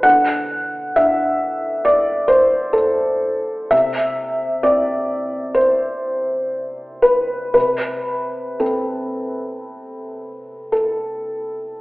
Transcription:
X:1
M:4/4
L:1/8
Q:1/4=62
K:Clyd
V:1 name="Felt piano"
f2 e2 d c A2 | e2 d2 c3 B | B2 A4 A2 |]
V:2 name="Felt piano" clef=bass
D,2 D6 | C,2 C6 | C,2 C6 |]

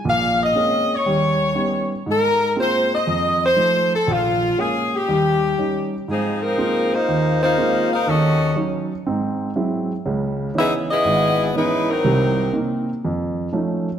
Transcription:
X:1
M:4/4
L:1/8
Q:"Swing" 1/4=120
K:Ab
V:1 name="Saxophone section"
f e2 d4 z | B2 c e2 c2 =A | F2 A G4 z | [F,CEA] [F,CEB]2 [B,EFc]2 [B,EFc]2 [EBcf] |
[D_G=Ae]2 z6 | z2 [_CEA_f] [C_FAe]3 [A,EF_c] [_G,=CEB]- | [_G,CEB]2 z6 |]
V:2 name="Grand piano"
[B,,,B,,]2 [A,B,CD] z [E,,G,]2 [G,=B,DE] z | A,,2 [A,B,CF] z F,,2 [F,=A,E] z | B,,,2 [A,B,D] z [E,,G,]2 [G,DE] z | A,,2 [A,B,CF] z E,,2 [A,B,CF] z |
[E,,E,]2 [_G,DE] z [A,,C]2 [G,A,C=E] z | [D,,D,]2 [_F,_CDE] z A,,,2 [F,CDE] z | [C,,C,]2 [B,CE] z F,,2 [F,=A,^CE] z |]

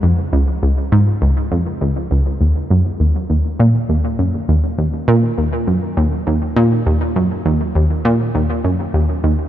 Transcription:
X:1
M:4/4
L:1/8
Q:1/4=101
K:Ebm
V:1 name="Synth arpeggio sound" clef=bass
F,, D,, D,, A,, D,, F,, D,, D,, | E,, G,, E,, E,, B,, E,, G,, E,, | E,, B,, E,, G,, E,, E,, B,, E,, | G,, E,, E,, B,, E,, G,, E,, E,, |]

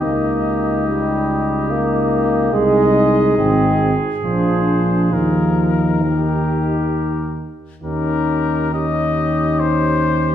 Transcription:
X:1
M:3/4
L:1/8
Q:1/4=70
K:Eb
V:1 name="Trumpet"
e6 | e3 z c2 | B4- B z | B2 e2 c2 |]
V:2 name="Flugelhorn"
G6 | A6- | A z G3 z | G2 G4 |]
V:3 name="French horn"
E6 | E3 z D2 | E4- E z | E2 E4 |]
V:4 name="Trombone"
B,2 G,2 B,2 | A,2 C z F,2 | F,2 E,3 z | _D2 D4 |]
V:5 name="Tuba" clef=bass
_D,,6 | C,,2 A,,, z B,,,2 | E,,4- E,, z | E,,6 |]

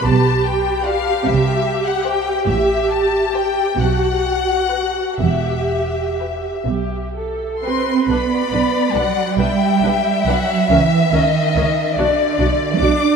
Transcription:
X:1
M:6/8
L:1/16
Q:3/8=46
K:Em
V:1 name="Violin section"
a2 g2 =f2 e3 ^f g2 | e2 a2 g2 f6 | e6 z4 c'2 | [K:Bm] b4 f2 g4 f2 |
e2 ^d4 =d4 d'2 |]
V:2 name="Violin section"
z4 [=Fd]2 z4 [Gc]2 | z4 [Gc]2 z4 [FB]2 | z4 [GB]2 z4 [GB]2 | [K:Bm] d6 e6- |
e6 d6 |]
V:3 name="Viola section"
G12- | G6 F6 | G6 G2 A2 B2 | [K:Bm] [DB]2 [DB]2 [DB]2 [DB]2 [DB]2 [DB]2 |
[C^A]2 [CA]2 [CA]2 [DF]2 [DF]2 [DF]2 |]
V:4 name="Cello section" clef=bass
B,,6 C,6 | A,,6 B,,6 | E,,6 B,,4 C2 | [K:Bm] B,4 F,2 G,4 F,2 |
E,2 ^D,4 =D,4 D2 |]
V:5 name="Double bass section" clef=bass
B,,,6 C,,6 | A,,,6 B,,,6 | E,,,6 B,,,6 | [K:Bm] B,,,2 B,,,2 B,,,2 B,,,2 B,,,2 B,,,2 |
C,,2 C,,2 C,,2 B,,,2 B,,,2 B,,,2 |]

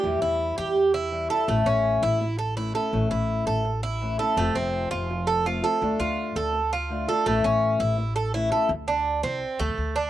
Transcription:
X:1
M:4/4
L:1/16
Q:1/4=166
K:Aphr
V:1 name="Cuban tres"
G2 E4 G4 E4 A2 | A,2 ^C4 E4 A2 E2 A2- | A2 E4 A4 E4 A2 | A,2 C4 F4 A2 F2 A2- |
A2 F4 A4 F4 A2 | A,2 ^C4 E4 A2 E2 A2 | [K:Cmix] z2 D4 C4 A,4 D2 |]
V:2 name="Steel-string acoustic guitar"
[E,G,E]8 z4 [E,G,E]2 [G,E]2 | [E,A,^CE]8 z4 [E,A,CE]2 [A,CE]2 | [E,A,^CE]8 z4 [E,A,CE]2 [A,CE]2 | [C,F,A,CF]8 z4 [F,A,CF]2 [F,A,CF]2 |
[D,A,DF]8 z4 [D,A,DF]2 [A,DF]2 | [E,A,^CE]8 z4 [E,A,CE]2 [A,CE]2 | [K:Cmix] z16 |]
V:3 name="Upright bass" clef=bass
E,,2 E,,4 E,,8 z2 | A,,,2 A,,,4 A,,,8 z2 | A,,,2 A,,,4 A,,,8 z2 | F,,,2 F,,,4 F,,,8 z2 |
D,,2 D,,4 D,,8 z2 | A,,,2 A,,,4 A,,,8 z2 | [K:Cmix] D,,6 C,,2 z2 D,, D, D,,4 |]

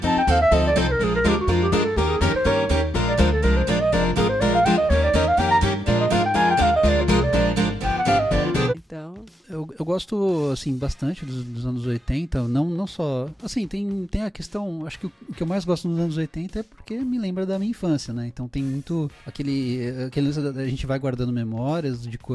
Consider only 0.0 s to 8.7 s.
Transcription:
X:1
M:4/4
L:1/16
Q:"Swing" 1/4=246
K:Bbmix
V:1 name="Clarinet"
=a2 g2 f2 =e2 _e2 d2 c2 B2 | A2 B2 G2 _G2 F2 =G2 A2 =A2 | G2 A2 B2 c2 _d6- d z | z2 d2 c2 =A2 B2 c2 d2 e2 |
d2 F2 A2 c2 d2 f2 g2 e2 | _d2 =d2 e2 f2 g2 b2 z4 | d2 e2 f2 g2 a2 g2 f2 e2 | d2 F2 A2 d4 z6 |
g2 _g2 f2 e2 d2 F2 A2 =B2 |]
V:2 name="Steel-string acoustic guitar"
[F,CE=A]2 z2 [F,CEA]2 z2 [F,CEA]2 z2 [F,CEA]2 z2 | [F,A,DFB]2 z2 [F,A,DFB]2 z2 [F,A,DFB]2 z2 [F,A,DFB]2 z2 | [E,B,_DGB]2 z2 [E,B,DGB]2 z2 [E,B,DGB]2 z2 [E,B,DGB]2 z2 | [F,A,DFB]2 z2 [F,A,DFB]2 z2 [F,A,DFB]2 z2 [F,A,DFB]2 z2 |
[F,A,DFB]2 z2 [F,A,DFB]2 z2 [F,A,DFB]2 z2 [F,A,DFB]2 z2 | [E,B,_DGB]2 z2 [E,B,DGB]2 z2 [E,B,DGB]2 z2 [E,B,DGB]2 z2 | [F,A,DFB]2 z2 [F,A,DFB]2 z2 [F,A,DFB]2 z2 [F,A,DFB]2 z2 | [F,A,DFB]2 z2 [F,A,DFB]2 z2 [F,A,DFB]2 z2 [F,A,DFB]2 z2 |
[D,F,=B,DG]2 z2 [D,F,B,DG]2 z2 [D,F,B,DG]2 z2 [D,F,B,DG]2 z2 |]
V:3 name="Steel-string acoustic guitar"
[F,CE=A]2 z2 [F,CEA]2 z2 [F,CEA]2 z2 [F,CEA]2 z2 | [F,A,DFB]2 z2 [F,A,DFB]2 z2 [F,A,DFB]2 z2 [F,A,DFB]2 z2 | [E,B,_DGB]2 z2 [E,B,DGB]2 z2 [E,B,DGB]2 z2 [E,B,DGB]2 z2 | [F,A,DFB]2 z2 [F,A,DFB]2 z2 [F,A,DFB]2 z2 [F,A,DFB]2 z2 |
[F,A,DFB]2 z2 [F,A,DFB]2 z2 [F,A,DFB]2 z2 [F,A,DFB]2 z2 | [E,B,_DGB]2 z2 [E,B,DGB]2 z2 [E,B,DGB]2 z2 [E,B,DGB]2 z2 | [F,A,DFB]2 z2 [F,A,DFB]2 z2 [F,A,DFB]2 z2 [F,A,DFB]2 z2 | [F,A,DFB]2 z2 [F,A,DFB]2 z2 [F,A,DFB]2 z2 [F,A,DFB]2 z2 |
[D,F,=B,DG]2 z2 [D,F,B,DG]2 z2 [D,F,B,DG]2 z2 [D,F,B,DG]2 z2 |]
V:4 name="Upright bass" clef=bass
F,,2 z2 E,,4 D,,4 C,,4 | B,,,4 D,,4 F,,4 G,,4 | E,,4 F,,2 z2 G,,4 E,,4 | B,,,4 D,,4 C,,4 B,,,4 |
F,,,4 A,,,4 B,,,4 D,,4 | E,,4 =E,,4 F,,4 G,,4 | B,,4 A,,4 F,,4 E,,4 | D,,4 C,,4 B,,,4 A,,,4 |
G,,,2 z2 A,,,4 G,,,2 z2 =B,,,4 |]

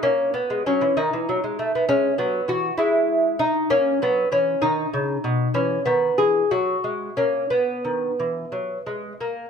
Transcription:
X:1
M:6/8
L:1/16
Q:3/8=65
K:Bmix
V:1 name="Lute"
C2 B,2 C2 D6 | [K:B] C2 B,2 F2 E4 D2 | C2 B,2 C2 D6 | C2 B,2 G2 F4 C2 |
B,8- B,2 z2 |]
V:2 name="Lute" clef=bass
^A,3 G, F, E, D, E, F, G, =A, B, | [K:B] G,2 F,2 E,2 G,6 | A,2 F,2 E,2 D,2 C,2 B,,2 | E,2 D,2 E,2 F,2 G,2 A,2 |
z2 D,2 E,2 F,2 G,2 A,2 |]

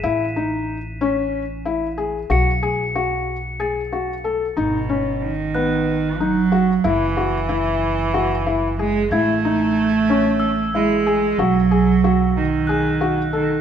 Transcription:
X:1
M:7/8
L:1/8
Q:1/4=93
K:Bmix
V:1 name="Crotales"
[b'd''e'']2 z4 z | c''4 a'3- | a' z2 f'4- | f' z6 |
g'4 e'3- | e' z3 f'3 |]
V:2 name="Felt piano"
E D2 C2 E G | F G F2 G F A | D C2 B,2 D F | E F E2 F E G |
E D2 C2 E G | F G F2 G F A |]
V:3 name="Cello" clef=bass
z6 z | z6 z | B,,2 D,3 F,2 | E,6 G, |
A,4- A, G,2 | F,3 D,3 D, |]
V:4 name="Upright bass" clef=bass
A,,,6- A,,, | B,,,6- B,,, | G,,,6- G,,, | F,,,6- F,,, |
A,,,6- A,,, | B,,,6- B,,, |]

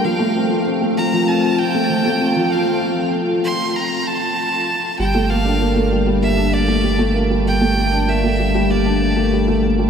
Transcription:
X:1
M:4/4
L:1/16
Q:1/4=97
K:F
V:1 name="Violin"
f4 z2 b2 a2 g6 | f4 z2 c'2 b2 a6 | g2 f4 z2 e2 d4 z2 | g4 e4 d6 z2 |]
V:2 name="Felt piano"
F, A, C F C A, F, F, C F C A, F, A, C F, | z16 | G, A, B, D B, A, G, G, B, D B, A, G, A, B, G, | G, A, B, D B, A, G, G, B, D B, A, G, A, B, G, |]
V:3 name="Sub bass" clef=bass
z16 | z16 | G,,,16- | G,,,16 |]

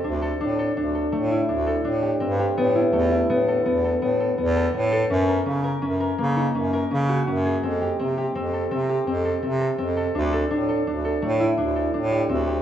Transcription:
X:1
M:7/4
L:1/8
Q:1/4=166
K:Ddor
V:1 name="Harp"
D A D A D A A, E D A D G C G | B, E A, E B, A B, A B, A B, A B, A | _D _B D B D B _B, _E D B D _G D _A | C G C G C A C G C A C A C A |
D A D A D A A, E D A D G C G |]
V:2 name="Bass clarinet" clef=bass
D,,2 A,,2 D,,2 A,,2 D,,2 A,,2 G,,2 | A,,2 E,,2 A,,2 E,,2 A,,2 E,,2 A,,2 | _G,,2 _D,2 G,,2 D,2 G,,2 D,2 G,,2 | F,,2 C,2 F,,2 C,2 F,,2 C,2 F,,2 |
D,,2 A,,2 D,,2 A,,2 D,,2 A,,2 D,,2 |]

